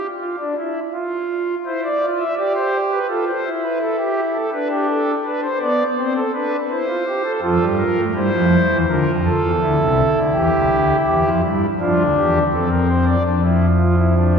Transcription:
0.21 0.36 F4 medium
0.39 0.55 D4 medium
0.57 0.79 E4 medium
0.94 1.55 F4 medium
1.66 1.88 E4 medium
1.66 1.81 C5 medium
1.84 2.06 D5 medium
2.02 2.24 F4 medium
2.19 2.34 E5 medium
2.37 2.99 G4 medium
2.37 2.52 D5 medium
2.55 2.77 C5 medium
2.91 3.06 B4 medium
3.09 3.31 F4 medium
3.09 3.24 A4 medium
3.27 3.49 C5 medium
3.45 4.37 E4 medium
3.63 3.78 B4 medium
3.81 3.96 A4 medium
3.99 4.21 G4 medium
4.34 4.50 A4 medium
4.52 5.14 D4 medium
4.52 4.68 B4 medium
4.71 4.86 G4 medium
4.89 5.11 A4 medium
5.25 5.47 D4 medium
5.25 5.40 B4 medium
5.42 5.58 C5 medium
5.61 5.83 B3 medium
5.61 5.83 D5 medium
5.97 6.20 C4 medium
5.97 6.13 C5 medium
6.16 6.31 A4 medium
6.34 6.56 D4 medium
6.34 6.56 B4 medium
6.70 6.86 E4 medium
6.70 7.32 C5 medium
6.88 7.04 F4 medium
7.06 7.22 G4 medium
7.24 7.40 A4 medium
7.42 7.58 F2 medium
7.42 7.58 F3 medium
7.42 8.04 F4 medium
7.42 7.65 A4 medium
7.60 7.82 G2 medium
7.60 7.82 G3 medium
7.78 8.01 A#4 medium
7.96 8.12 A3 medium
8.14 8.30 G2 medium
8.14 8.30 G3 medium
8.14 8.77 E4 medium
8.14 8.77 C5 medium
8.33 8.56 F2 medium
8.33 8.55 F3 medium
8.70 8.86 E2 medium
8.70 8.86 E3 medium
8.88 9.04 D2 medium
8.88 9.04 D3 medium
8.88 9.51 F4 medium
8.88 9.11 A#4 medium
9.07 9.29 F2 medium
9.07 9.29 F3 medium
9.25 10.19 A4 medium
9.43 9.59 E2 medium
9.43 9.59 E3 medium
9.61 9.77 D2 medium
9.61 9.77 D3 medium
9.61 11.41 E4 medium
9.79 10.02 C2 medium
9.79 10.02 C3 medium
10.16 10.31 D2 medium
10.16 10.31 D3 medium
10.34 10.50 E2 medium
10.34 10.50 E3 medium
10.34 10.96 G4 medium
10.53 10.68 C2 medium
10.53 10.68 C3 medium
10.70 10.93 D2 medium
10.70 10.93 D3 medium
11.07 11.22 E2 medium
11.07 11.22 E3 medium
11.07 11.29 G4 medium
11.24 11.40 F2 medium
11.24 11.41 F3 medium
11.43 11.66 G2 medium
11.43 11.66 G3 medium
11.43 11.66 E4 medium
11.80 11.96 F2 medium
11.80 11.96 F3 medium
11.80 12.43 D4 medium
11.80 12.03 F4 medium
11.99 12.14 D2 medium
11.99 12.14 D3 medium
12.16 12.39 E2 medium
12.16 12.39 E3 medium
12.16 12.39 G4 medium
12.53 13.15 F2 medium
12.53 13.15 F3 medium
12.53 13.15 C4 medium
12.53 12.69 A4 medium
12.71 12.87 A#4 medium
12.89 13.05 C5 medium
13.06 13.22 D5 medium
13.24 14.38 F2 medium
13.24 14.38 F3 medium
13.24 13.41 D4 medium
13.43 13.66 E4 medium
13.80 13.96 F4 medium
13.99 14.14 E4 medium
14.17 14.38 D4 medium

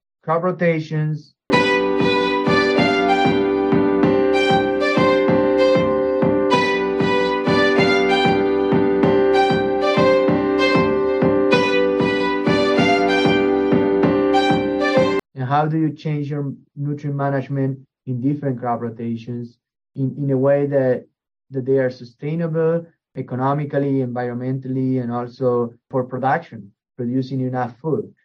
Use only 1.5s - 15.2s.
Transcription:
1.53 1.91 B1 loud
1.53 2.39 B3 loud
1.53 2.39 D4 medium
1.53 2.40 G4 loud
1.53 1.65 B4 loud
2.00 2.25 B1 loud
2.00 2.24 B4 medium
2.47 2.59 C2 medium
2.47 2.76 B3 medium
2.47 2.76 D4 medium
2.47 2.76 G4 medium
2.47 2.71 D5 medium
2.78 3.16 B1 loud
2.78 3.21 B3 medium
2.78 3.21 D4 medium
2.78 3.21 G4 loud
2.78 2.90 F5 medium
3.09 3.21 G5 medium
3.25 3.63 C2 loud
3.25 3.68 B3 medium
3.25 3.68 D4 medium
3.25 3.68 G4 medium
3.72 3.97 B1 medium
3.72 4.00 B3 medium
3.72 4.01 D4 medium
3.72 4.01 G4 medium
4.03 4.41 C2 loud
4.03 4.89 C4 loud
4.03 4.89 D4 medium
4.03 4.90 G4 loud
4.35 4.46 G5 medium
4.50 4.75 C2 loud
4.81 4.93 D5 medium
4.97 5.09 B1 medium
4.97 5.26 C4 medium
4.97 5.26 D4 medium
4.97 5.26 G4 medium
4.97 5.09 C5 medium
5.28 5.66 C2 loud
5.28 5.71 C4 medium
5.28 5.71 D4 medium
5.28 5.72 G4 loud
5.59 5.71 C5 medium
5.75 6.00 D2 loud
5.75 6.18 C4 medium
5.75 6.18 D4 medium
5.75 6.18 G4 medium
6.22 6.35 C2 medium
6.22 6.50 C4 medium
6.22 6.51 D4 medium
6.22 6.51 G4 medium
6.53 6.91 B1 loud
6.53 7.39 B3 medium
6.53 7.39 D4 medium
6.53 7.39 G4 loud
6.53 6.65 B4 loud
7.00 7.25 B1 loud
7.00 7.24 B4 medium
7.46 7.59 C2 medium
7.46 7.75 B3 medium
7.46 7.76 D4 medium
7.46 7.76 G4 medium
7.46 7.71 D5 medium
7.78 8.16 B1 loud
7.78 8.21 B3 loud
7.78 8.21 D4 medium
7.78 8.21 G4 loud
7.78 7.90 F5 medium
8.10 8.21 G5 medium
8.25 8.62 C2 loud
8.25 8.68 B3 medium
8.25 8.68 D4 medium
8.25 8.68 G4 medium
8.72 8.97 B1 medium
8.72 9.00 B3 medium
8.72 9.01 D4 medium
8.72 9.01 G4 medium
9.03 9.41 C2 loud
9.03 9.89 C4 loud
9.03 9.89 D4 medium
9.03 9.89 G4 loud
9.34 9.46 G5 medium
9.50 9.75 C2 loud
9.82 9.93 D5 medium
9.96 10.09 B1 loud
9.96 10.25 C4 medium
9.96 10.26 D4 medium
9.96 10.26 G4 medium
9.96 10.09 C5 medium
10.28 10.66 C2 loud
10.28 10.71 C4 medium
10.28 10.71 D4 medium
10.28 10.71 G4 loud
10.59 10.71 C5 medium
10.75 11.00 D2 loud
10.75 11.18 C4 medium
10.75 11.18 D4 medium
10.75 11.18 G4 medium
11.21 11.34 C2 medium
11.21 11.50 C4 medium
11.21 11.51 D4 medium
11.21 11.51 G4 medium
11.53 11.90 B1 loud
11.53 12.39 B3 medium
11.53 12.39 D4 medium
11.53 12.39 G4 loud
11.53 11.65 B4 loud
12.00 12.25 B1 loud
12.00 12.24 B4 medium
12.46 12.59 C2 medium
12.46 12.75 B3 medium
12.46 12.76 D4 medium
12.46 12.76 G4 medium
12.46 12.70 D5 medium
12.78 13.16 B1 loud
12.78 13.21 B3 medium
12.78 13.21 D4 medium
12.78 13.21 G4 loud
12.78 12.90 F5 medium
13.09 13.21 G5 medium
13.25 13.63 C2 loud
13.25 13.68 B3 medium
13.25 13.68 D4 medium
13.25 13.68 G4 medium
13.72 13.97 B1 medium
13.72 14.00 B3 medium
13.72 14.01 D4 medium
13.72 14.01 G4 medium
14.03 14.41 C2 loud
14.03 14.89 C4 medium
14.03 14.89 D4 medium
14.03 14.89 G4 loud
14.34 14.46 G5 medium
14.50 14.75 C2 loud
14.81 14.93 D5 medium
14.96 15.09 B1 medium
14.96 15.20 C4 medium
14.96 15.20 D4 medium
14.96 15.20 G4 medium
14.96 15.08 C5 medium

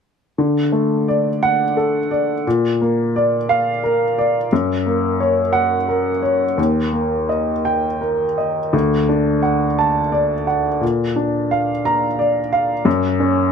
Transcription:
0.38 2.41 D3 soft
0.72 1.28 A3 soft
1.08 1.62 D5 soft
1.43 1.97 F#5 medium
1.77 2.32 A4 soft
2.11 2.45 D5 soft
2.47 4.48 A#2 medium
2.81 3.35 A#3 soft
3.16 3.70 D5 soft
3.49 4.03 F5 medium
3.84 4.38 A#4 soft
4.18 4.52 D5 soft
4.53 6.55 F#2 medium
4.86 5.40 A#3 soft
5.20 5.74 C#5 soft
5.53 6.08 F#5 medium
5.88 6.44 A#4 soft
6.23 6.58 C#5 soft
6.58 8.69 D#2 soft
6.93 7.50 A#3 soft
7.29 7.87 D#5 soft
7.65 8.23 G5 soft
8.01 8.59 A#4 soft
8.38 8.73 D#5 soft
8.73 10.78 D2 soft
9.09 9.64 D4 soft
9.42 9.98 F#5 soft
9.79 10.34 A5 medium
10.12 10.68 D5 soft
10.47 10.82 F#5 soft
10.81 12.81 A#2 soft
11.16 11.70 D4 soft
11.51 12.05 F5 soft
11.85 12.39 A#5 medium
12.19 12.72 D5 soft
12.53 12.86 F5 soft
12.85 13.52 F#2 medium
13.20 13.52 C#4 soft

